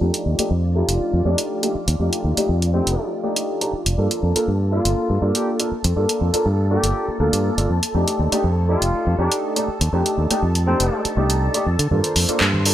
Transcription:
Already playing: F4 D5
0.01 F2 A3 D4 D#4 G4
0.14 closed hi-hat
0.26 D#2
0.38 A3 D4 D#4 G4, muted fingered electric bass stroke, closed hi-hat
0.51 F2
0.75 A3 D4 D#4 F4 G4
0.88 F1, closed hi-hat
1.01 muted fingered electric bass stroke
1.13 F2
1.25 F2 A3 D4 D#4 G4
1.38 closed hi-hat
1.62 A3 D4 D#4 G4, closed hi-hat
1.75 muted fingered electric bass stroke
1.88 D#2, closed hi-hat
1.99 F2 A3 D4 D#4 G4
2.13 closed hi-hat
2.24 D#2
2.37 A3 D4 D#4 G4, muted fingered electric bass stroke, closed hi-hat
2.49 F2
2.62 closed hi-hat
2.74 A3 C4 D4 D#4 G4
2.87 F1, closed hi-hat
3.23 A3 D4 D#4 G4
3.36 closed hi-hat
3.61 A3 D4 D#4 G4, closed hi-hat
3.73 muted fingered electric bass stroke
3.86 F1, closed hi-hat
3.98 G2 A#3 D4 F4 A4 A5
4.11 closed hi-hat
4.23 F2
4.35 A#3 D4 F4 A4, muted fingered electric bass stroke, closed hi-hat
4.48 G2
4.72 A#3 D4 F4 A4
4.85 G1, closed hi-hat
4.97 muted fingered electric bass stroke
5.10 G2
5.22 G2 A#3 D4 F4 A4
5.35 G4, closed hi-hat
5.59 A#3 D4 F4 A4, closed hi-hat
5.72 muted fingered electric bass stroke
5.84 F2, closed hi-hat
5.96 G2 A#3 D4 F4 A4
6.09 closed hi-hat
6.21 F2
6.33 A#3 D4 F4 A4, muted fingered electric bass stroke, closed hi-hat
6.46 G2
6.70 A#3 D4 F4 G4 A4
6.83 G1, closed hi-hat
7.08 muted fingered electric bass stroke
7.20 D2 A#3 D4 F4 A4
7.33 G2, closed hi-hat
7.58 G1 A#3 D4 F4 A4, closed hi-hat
7.70 F2
7.83 closed hi-hat
7.94 F2 A3 D4 D#4 G4
8.08 closed hi-hat
8.19 D#2
8.32 A3 D4 D#4 G4, muted fingered electric bass stroke, closed hi-hat
8.44 F2
8.68 A3 D4 D#4 F4 G4
8.82 F1, closed hi-hat
8.94 muted fingered electric bass stroke
9.07 F2
9.18 F2 A3 D4 D#4 G4
9.32 closed hi-hat
9.56 A3 D4 D#4 G4, closed hi-hat
9.68 muted fingered electric bass stroke
9.81 D#2, closed hi-hat
9.93 F2 A3 D4 D#4 G4
10.06 closed hi-hat
10.18 D#2
10.30 A3 D4 D#4 G4, muted fingered electric bass stroke, closed hi-hat
10.43 F2
10.55 closed hi-hat
10.67 A3 C4 D4 D#4 G4
10.80 F1, closed hi-hat
11.05 muted fingered electric bass stroke, closed hi-hat
11.17 C2 A3 D4 D#4 G4
11.30 closed hi-hat
11.54 A3 D4 D#4 G4, closed hi-hat
11.66 F2
11.79 D3, closed hi-hat
11.91 G2 A#3 D4 F4 A4 C5 C6, high conga, shaker
12.04 closed hi-hat
12.16 F2, open hi-hat
12.29 A#3 D4 F4 A4, muted fingered electric bass stroke, closed hi-hat
12.40 G2, clap
12.53 high conga
12.65 A#3 D4 F4 A4, open hi-hat, shaker

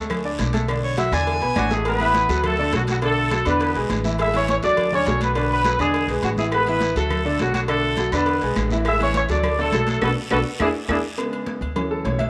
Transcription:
Already playing: D2 A3 A4 A5
0.10 cowbell, high conga, low conga, low agogo, long guiro, claves
0.25 D4 D5 D6, high conga
0.39 B1, cowbell, high conga, low timbale, low agogo, short guiro
0.53 A3 A4 A5, cowbell, high conga, low agogo, short guiro
0.68 D3 D4 D5, cowbell, low agogo, long guiro, claves
0.84 C#5, high conga
0.97 F#3 F#4 E5 F#5, cowbell, high conga, low timbale, low agogo, short guiro
1.12 E2 D3 D4 D5 G#5, low agogo, short guiro, claves
1.27 cowbell, high conga, low agogo, long guiro
1.42 B1 B3 B4 B5, cowbell, high conga
1.56 A1 F#3 D4 F#4 D5 D6, cowbell, high conga, low timbale, low agogo, short guiro, claves
1.71 G#3 A3 G#4 A4 A5, high conga, short guiro
1.85 G#3 B3 G#4 A4 B4, cowbell, low agogo, long guiro
2.00 E3 E4 E5, high conga, low agogo
2.15 cowbell, high conga, low timbale, short guiro
2.29 D2 F#3 F#4 A4, high conga, low agogo, short guiro
2.44 A3 A4, cowbell, high conga, low conga, low agogo, long guiro
2.59 D3 D4 D5
2.73 B1 F#3 F#4 A4, cowbell, high conga, low timbale, low agogo, short guiro
2.87 F#3 F#4, cowbell, high conga, low agogo, short guiro
3.02 D3 A3 D4 A4 D5, cowbell, high conga, low agogo, long guiro
3.18 high conga
3.31 F#3 F#4 A4, cowbell, high conga, low timbale, low agogo, short guiro
3.45 E2 D3 B3 D4 B4 D5, low agogo, short guiro
3.60 cowbell, high conga, low agogo, long guiro
3.75 B1 G#3 G#4 B4, cowbell, high conga
3.90 A1, cowbell, high conga, low timbale, low agogo, short guiro
4.04 E3 E4 E5, high conga, short guiro
4.18 G#3 E4 G#4 A4 E5, cowbell, low agogo, long guiro
4.33 E3 C#4 E4 C#5 E5, high conga, low agogo
4.48 C#4 C#5, cowbell, high conga, low timbale, short guiro
4.63 D2 F#3 D4 F#4 A4 D5, high conga, low agogo, short guiro
4.77 cowbell, high conga, low conga, low agogo, long guiro
4.93 D3 C#4 D4 C#5 D5, high conga, low conga
5.06 B1 F#3 F#4 A4, cowbell, high conga, low timbale, low agogo, short guiro
5.21 B3 B4, cowbell, high conga, low agogo, short guiro
5.35 D3 D4 D5, cowbell, high conga, low agogo, long guiro
5.51 B3 B4, high conga
5.65 F#3 F#4 A4, cowbell, high conga, low timbale, low agogo, short guiro
5.79 E2 D3 G#3 D4 G#4 D5, low agogo, short guiro
5.94 cowbell, high conga, low agogo, long guiro
6.08 B1 G#3 G#4 B4, cowbell, high conga
6.22 A1 F#3 F#4, cowbell, high conga, low timbale, low agogo, short guiro
6.37 E3 G#3 E4 G#4 E5, high conga, short guiro
6.52 G#3 B3 G#4 A4 B4, cowbell, low agogo, long guiro, claves
6.66 E3 E4 E5, high conga, low agogo
6.81 cowbell, high conga, low timbale, short guiro
6.96 D2 F#3 A3 F#4 A4, high conga, low agogo, short guiro
7.10 cowbell, high conga, low conga, low agogo, long guiro, claves
7.25 D3 D4 D5
7.39 B1 F#3 F#4 A4, cowbell, high conga, low timbale, low agogo, short guiro
7.54 F#3 F#4, cowbell, high conga, low agogo, short guiro
7.68 D3 A3 D4 A4 D5, cowbell, low agogo, long guiro, claves
7.83 high conga
7.97 F#3 F#4 A4, cowbell, high conga, low timbale, low agogo, short guiro
8.12 E2 D3 B3 D4 B4 D5, low agogo, short guiro, claves
8.26 cowbell, high conga, low agogo, long guiro
8.41 B1 G#3 G#4 B4, cowbell, high conga
8.56 A1, cowbell, high conga, low timbale, low agogo, short guiro, claves
8.70 E3 E4 E5, high conga, short guiro
8.85 G#3 E4 G#4 A4 E5, cowbell, low agogo, long guiro, claves
9.00 E3 C#4 E4 C#5 E5, high conga, low agogo
9.14 C#4 C#5, cowbell, high conga, low timbale, short guiro
9.29 D2 F#3 D4 F#4 A4 D5, high conga, low agogo, short guiro
9.43 cowbell, high conga, low conga, low agogo, long guiro, claves
9.58 D3 A3 D4 A4 D5, high conga
9.72 B1 F#3 F#4 A4, cowbell, high conga, low timbale, low agogo, short guiro
9.87 A3 A4, cowbell, high conga, low agogo, short guiro
10.01 B1 B3 D4 F#4 A4 B4, cowbell, high conga, high timbale, long guiro, claves
10.30 B1 B3 D4 F#4 A4 B4, cowbell, high conga, high timbale, long guiro, claves
10.60 E2 D4 E4 G#4, cowbell, high conga, high timbale, long guiro, claves
10.88 E2 D4 E4 G#4, cowbell, high conga, high timbale, long guiro, claves
11.18 C#3 G#3 B3, cowbell, high conga, low agogo
11.32 high conga, low agogo
11.46 cowbell, high conga, low timbale
11.61 D2, high conga, low agogo
11.75 E3 F#3 C#4, cowbell, high conga, low conga, low agogo
11.91 A4, high conga
12.05 B1 C#5, cowbell, high conga, low timbale, low agogo
12.19 E5, cowbell, high conga, low agogo

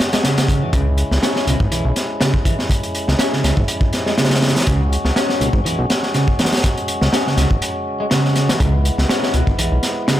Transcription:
Already playing: G#3 C#4 F#4
0.00 snare, closed hi-hat
0.13 G#3, snare, closed hi-hat
0.24 C#3, snare, closed hi-hat
0.38 snare, closed hi-hat
0.48 kick, closed hi-hat
0.62 E3
0.73 C#2 C#3 E4, kick, closed hi-hat
0.98 closed hi-hat
1.11 C#2, snare
1.23 C#4, snare, closed hi-hat
1.36 snare
1.47 C#2 B2, closed hi-hat
1.60 G#1, kick
1.72 B1 E3, closed hi-hat
1.85 B1
1.96 snare, closed hi-hat
2.21 C#3, snare, closed hi-hat
2.34 kick
2.45 E3, kick, closed hi-hat
2.59 snare
2.70 kick, closed hi-hat
2.83 closed hi-hat
2.95 closed hi-hat
3.08 C#2, snare
3.19 C#4, snare, closed hi-hat
3.33 C#3, snare
3.44 C#2 C#3, snare, closed hi-hat
3.57 G#1, kick
3.68 closed hi-hat
3.81 kick
3.93 snare, closed hi-hat
4.06 G#3, snare
4.18 C#3, snare, closed hi-hat
4.24 snare, closed hi-hat
4.30 snare, closed hi-hat
4.35 snare, closed hi-hat
4.42 snare, closed hi-hat
4.48 snare, closed hi-hat
4.56 E3, snare, closed hi-hat
4.60 snare, closed hi-hat
4.67 C#2 C#3 F#4, kick, closed hi-hat
4.93 closed hi-hat
5.05 C#2, snare
5.16 C#4, snare, closed hi-hat
5.29 snare
5.41 C#2 B2, closed hi-hat
5.53 G#1, kick
5.65 B1 E3, closed hi-hat
5.79 B1
5.90 snare, closed hi-hat
6.03 snare
6.14 C#3, snare, closed hi-hat
6.28 kick
6.39 E3, snare, closed hi-hat
6.45 snare, closed hi-hat
6.52 snare, closed hi-hat
6.57 snare, closed hi-hat
6.64 kick, closed hi-hat
6.77 closed hi-hat
6.88 closed hi-hat
7.01 C#2, snare
7.13 C#4, snare, closed hi-hat
7.26 C#3, snare
7.37 C#2 C#3, snare, closed hi-hat
7.51 G#1, kick
7.62 closed hi-hat
8.00 G#3
8.11 C#3, snare, closed hi-hat
8.25 snare
8.36 snare, closed hi-hat
8.49 E3, snare, closed hi-hat
8.60 C#2 C#3 B3 E4, kick, closed hi-hat
8.85 closed hi-hat
8.98 C#2, snare
9.09 C#4, snare, closed hi-hat
9.23 snare
9.34 C#2 B2, closed hi-hat
9.47 G#1, kick
9.59 B1 E3, closed hi-hat
9.72 B1
9.83 snare, closed hi-hat
10.08 C#3, snare, closed hi-hat

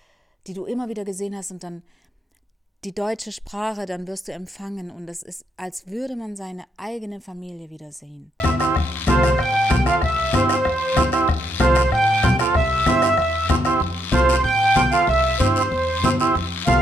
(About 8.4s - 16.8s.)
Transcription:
Already playing: E5
8.44 G2 E4 G4 C5, bombo low, bombo rim, high conga, short guiro
8.59 E4 G4 C5, bombo rim, short guiro
8.75 F2, bombo low, bombo rim, high conga, long guiro
9.07 C2 F4 A4 C5, bombo rim, high conga, short guiro
9.23 bombo rim, short guiro
9.38 A2 G5, bombo rim, high conga, long guiro
9.70 C2 F4 A4 C5, bombo low, bombo rim, high conga, short guiro
9.86 F4 A4 C5 F5, bombo rim, short guiro
10.01 C2 E5, bombo low, bombo rim, high conga, long guiro
10.33 G2 E4 G4 C5, bombo rim, high conga, short guiro
10.49 C5, bombo rim, short guiro
10.65 E2, bombo rim, high conga, long guiro
10.97 G2 E4 G4 C5, bombo low, bombo rim, high conga, short guiro
11.12 E4 G4 C5, bombo rim, short guiro
11.28 F2, bombo low, bombo rim, high conga, long guiro
11.60 C2 F4 A4 C5, bombo rim, high conga, short guiro
11.75 bombo rim, short guiro
11.91 A2 G5, bombo rim, high conga, long guiro
12.23 C2 F4 A4 C5, bombo low, bombo rim, high conga, short guiro
12.39 F4 A4 C5, bombo rim, short guiro
12.54 C2 E5, bombo low, bombo rim, high conga, long guiro
12.86 G2 E4 G4 C5, bombo rim, high conga, short guiro
13.02 bombo rim, short guiro
13.17 E2, bombo rim, high conga, long guiro
13.49 G2 E4 G4 C5, bombo low, bombo rim, high conga, short guiro
13.65 E4 G4 C5, bombo rim, short guiro
13.80 F2, high conga, long guiro
14.12 C2 F4 A4 C5, high conga, short guiro
14.29 short guiro
14.43 A2 G5, high conga, long guiro
14.76 C2 F4 A4 C5, high conga, short guiro
14.91 F4 A4 C5 F5, short guiro
15.07 C2 E5, high conga, long guiro
15.40 G2 E4 G4 C5, high conga, short guiro
15.56 C5, short guiro
15.71 E2, high conga, long guiro
16.03 G2 E4 G4 C5, high conga, short guiro
16.20 E4 G4 C5, short guiro
16.35 F2, high conga, long guiro
16.66 C2 F4 A4 C5 F5, high conga, short guiro

